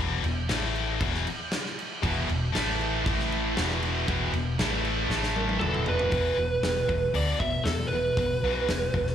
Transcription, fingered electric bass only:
0, 0, Header, 1, 2, 480
1, 0, Start_track
1, 0, Tempo, 511509
1, 1906, Time_signature, 4, 2, 24, 8
1, 8580, End_track
2, 0, Start_track
2, 0, Title_t, "Fingered electric bass"
2, 0, Program_c, 0, 33
2, 0, Note_on_c, 0, 28, 90
2, 210, Note_off_c, 0, 28, 0
2, 224, Note_on_c, 0, 28, 81
2, 448, Note_off_c, 0, 28, 0
2, 464, Note_on_c, 0, 33, 93
2, 911, Note_off_c, 0, 33, 0
2, 945, Note_on_c, 0, 28, 99
2, 1169, Note_off_c, 0, 28, 0
2, 1909, Note_on_c, 0, 28, 95
2, 2131, Note_off_c, 0, 28, 0
2, 2157, Note_on_c, 0, 28, 76
2, 2375, Note_off_c, 0, 28, 0
2, 2394, Note_on_c, 0, 33, 100
2, 2836, Note_off_c, 0, 33, 0
2, 2873, Note_on_c, 0, 33, 96
2, 3316, Note_off_c, 0, 33, 0
2, 3351, Note_on_c, 0, 28, 90
2, 3794, Note_off_c, 0, 28, 0
2, 3834, Note_on_c, 0, 28, 88
2, 4053, Note_off_c, 0, 28, 0
2, 4065, Note_on_c, 0, 28, 82
2, 4288, Note_off_c, 0, 28, 0
2, 4313, Note_on_c, 0, 33, 97
2, 4756, Note_off_c, 0, 33, 0
2, 4781, Note_on_c, 0, 33, 93
2, 5229, Note_off_c, 0, 33, 0
2, 5266, Note_on_c, 0, 28, 96
2, 5712, Note_off_c, 0, 28, 0
2, 5745, Note_on_c, 0, 28, 85
2, 5910, Note_off_c, 0, 28, 0
2, 5985, Note_on_c, 0, 28, 79
2, 6150, Note_off_c, 0, 28, 0
2, 6220, Note_on_c, 0, 28, 90
2, 6387, Note_off_c, 0, 28, 0
2, 6468, Note_on_c, 0, 28, 88
2, 6632, Note_off_c, 0, 28, 0
2, 6698, Note_on_c, 0, 38, 92
2, 6866, Note_off_c, 0, 38, 0
2, 6946, Note_on_c, 0, 28, 73
2, 7111, Note_off_c, 0, 28, 0
2, 7181, Note_on_c, 0, 40, 82
2, 7348, Note_off_c, 0, 40, 0
2, 7423, Note_on_c, 0, 28, 82
2, 7589, Note_off_c, 0, 28, 0
2, 7668, Note_on_c, 0, 28, 87
2, 7833, Note_off_c, 0, 28, 0
2, 7907, Note_on_c, 0, 35, 89
2, 8072, Note_off_c, 0, 35, 0
2, 8149, Note_on_c, 0, 28, 88
2, 8313, Note_off_c, 0, 28, 0
2, 8388, Note_on_c, 0, 28, 86
2, 8553, Note_off_c, 0, 28, 0
2, 8580, End_track
0, 0, End_of_file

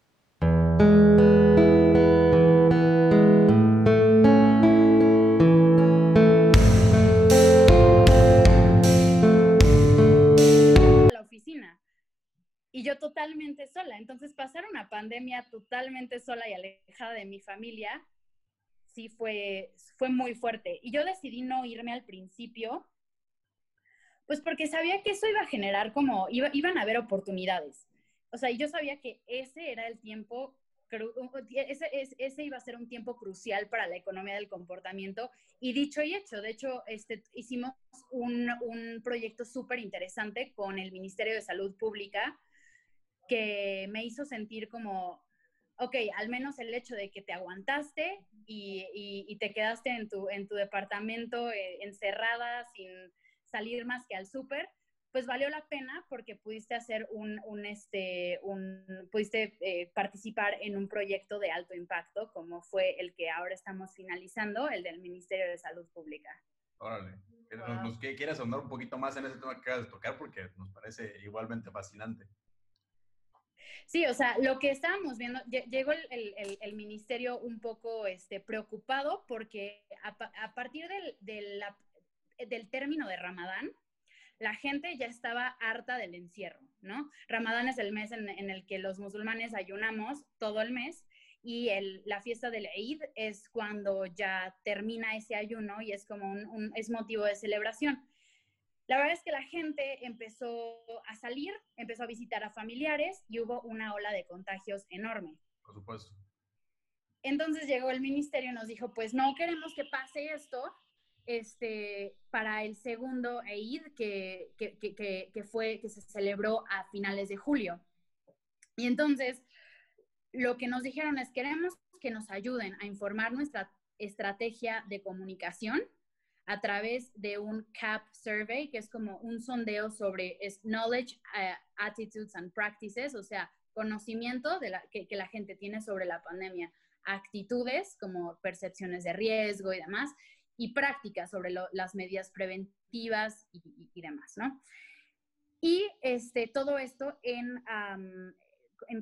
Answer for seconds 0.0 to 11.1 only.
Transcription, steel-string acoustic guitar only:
0, 0, Header, 1, 2, 480
1, 0, Start_track
1, 0, Tempo, 767067
1, 259, Time_signature, 4, 2, 24, 8
1, 6943, End_track
2, 0, Start_track
2, 0, Title_t, "Steel-string acoustic guitar"
2, 0, Program_c, 0, 25
2, 261, Note_on_c, 0, 40, 61
2, 499, Note_on_c, 0, 56, 58
2, 740, Note_on_c, 0, 59, 64
2, 984, Note_on_c, 0, 64, 58
2, 1212, Note_off_c, 0, 59, 0
2, 1219, Note_on_c, 0, 59, 62
2, 1455, Note_on_c, 0, 52, 53
2, 1460, Note_off_c, 0, 40, 0
2, 1688, Note_off_c, 0, 59, 0
2, 1695, Note_on_c, 0, 59, 54
2, 1699, Note_off_c, 0, 56, 0
2, 1948, Note_on_c, 0, 56, 58
2, 2177, Note_off_c, 0, 52, 0
2, 2178, Note_off_c, 0, 59, 0
2, 2181, Note_on_c, 0, 45, 66
2, 2182, Note_off_c, 0, 64, 0
2, 2184, Note_off_c, 0, 56, 0
2, 2417, Note_on_c, 0, 57, 59
2, 2655, Note_on_c, 0, 61, 67
2, 2897, Note_on_c, 0, 64, 61
2, 3124, Note_off_c, 0, 61, 0
2, 3132, Note_on_c, 0, 61, 64
2, 3379, Note_on_c, 0, 52, 62
2, 3381, Note_off_c, 0, 45, 0
2, 3608, Note_off_c, 0, 61, 0
2, 3615, Note_on_c, 0, 61, 63
2, 3850, Note_off_c, 0, 57, 0
2, 3853, Note_on_c, 0, 57, 63
2, 4093, Note_on_c, 0, 41, 66
2, 4098, Note_off_c, 0, 61, 0
2, 4099, Note_off_c, 0, 64, 0
2, 4100, Note_off_c, 0, 52, 0
2, 4334, Note_off_c, 0, 57, 0
2, 4337, Note_on_c, 0, 57, 59
2, 4575, Note_on_c, 0, 60, 67
2, 4812, Note_on_c, 0, 65, 71
2, 5051, Note_off_c, 0, 60, 0
2, 5059, Note_on_c, 0, 60, 69
2, 5297, Note_off_c, 0, 41, 0
2, 5298, Note_on_c, 0, 53, 56
2, 5525, Note_off_c, 0, 60, 0
2, 5532, Note_on_c, 0, 60, 60
2, 5539, Note_off_c, 0, 57, 0
2, 5774, Note_on_c, 0, 57, 56
2, 6011, Note_off_c, 0, 53, 0
2, 6014, Note_on_c, 0, 50, 65
2, 6017, Note_off_c, 0, 60, 0
2, 6017, Note_off_c, 0, 65, 0
2, 6018, Note_off_c, 0, 57, 0
2, 6247, Note_on_c, 0, 57, 58
2, 6492, Note_on_c, 0, 62, 59
2, 6732, Note_on_c, 0, 66, 68
2, 6943, Note_off_c, 0, 50, 0
2, 6943, Note_off_c, 0, 57, 0
2, 6943, Note_off_c, 0, 62, 0
2, 6943, Note_off_c, 0, 66, 0
2, 6943, End_track
0, 0, End_of_file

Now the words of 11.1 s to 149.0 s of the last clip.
la oficina. Y yo totalmente sola. Entonces pasar una pandemia totalmente sola y alejada de mi familia, sí fue, fue muy fuerte. Y yo decidí no irme al principio, pues porque sabía que eso iba a generar como, iban a haber oportunidades. O sea, yo sabía que ese era el tiempo ese, ese, iba a ser un tiempo crucial para la economía del comportamiento. Y dicho y hecho, de hecho, este, hicimos un, un proyecto súper interesante con el Ministerio de Salud Pública que me hizo sentir como, ok, al menos el hecho de que te aguantaste y, y, te quedaste en tu, en tu departamento eh, encerrada sin salir más que al súper, pues valió la pena porque pudiste hacer un, un este, un, pudiste eh, participar en un proyecto de alto impacto, como fue el que ahora estamos finalizando, el del Ministerio de Salud Pública. Órale. Nos, ¿Quieres ahondar un poquito más en ese tema que acabas de tocar? Porque nos parece igualmente fascinante. Sí, o sea, lo que estábamos viendo, llegó el, el, el ministerio un poco este, preocupado porque a, partir del, del, término de Ramadán, la gente ya estaba harta del encierro, ¿no? Ramadán es el mes en, el que los musulmanes ayunamos todo el mes y la fiesta del Eid es cuando ya termina ese ayuno y es como un, es motivo de celebración. La verdad es que la gente empezó a salir, empezó a visitar a familiares y hubo una ola de contagios enorme. Por supuesto. Entonces llegó el ministerio y nos dijo, pues no queremos que pase esto, este, para el segundo Eid que, que, fue, que se celebró a finales de julio. Y entonces, lo que nos dijeron es, queremos que nos ayuden a informar nuestra estrategia de comunicación a través de un CAP survey, que es como un sondeo sobre knowledge, eh, attitudes and practices, o sea, conocimiento de la, que, que la gente tiene sobre la pandemia, actitudes como percepciones de riesgo y demás, y prácticas sobre las medidas preventivas y, demás, ¿no? Y este, todo esto en, en